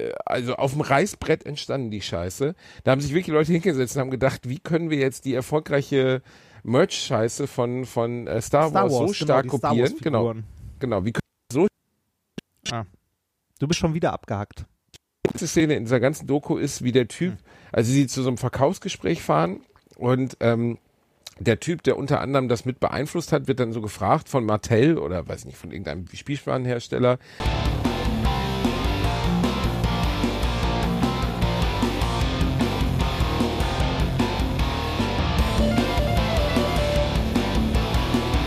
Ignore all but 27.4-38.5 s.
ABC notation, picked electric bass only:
X:1
M:4/4
L:1/8
Q:1/4=152
K:Dm
V:1 name="Picked electric bass" clef=bass
D,,, D,,, F,,, D,,, C,,2 F,,, G,,, | B,,, B,,, C,, B,,, B,,, G,,,2 B,,, | B,,, B,,, C,, B,,, B,,, G,,,2 B,,, | F,,, F,,, G,,, F,,, F,,, _E,,,2 F,,, |
F,,, F,,, G,,, F,,, _E,,,2 G,,, B,,, | D,,, D,,, G,,, D,,, A,,, E,,,2 D,,, | D,,, D,,, G,,, D,,, A,,, E,,,2 D,,, |]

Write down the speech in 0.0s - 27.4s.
also auf dem Reißbrett entstanden die Scheiße. Da haben sich wirklich Leute hingesetzt und haben gedacht, wie können wir jetzt die erfolgreiche Merch-Scheiße von von äh, Star, Star Wars, Wars, so genau, stark die Star kopieren? Genau, genau. Wie Du bist schon wieder abgehackt. letzte Szene in dieser ganzen Doku ist, wie der Typ, also sie zu so einem Verkaufsgespräch fahren und ähm, der Typ, der unter anderem das mit beeinflusst hat, wird dann so gefragt von Mattel oder weiß nicht, von irgendeinem Spielwarenhersteller,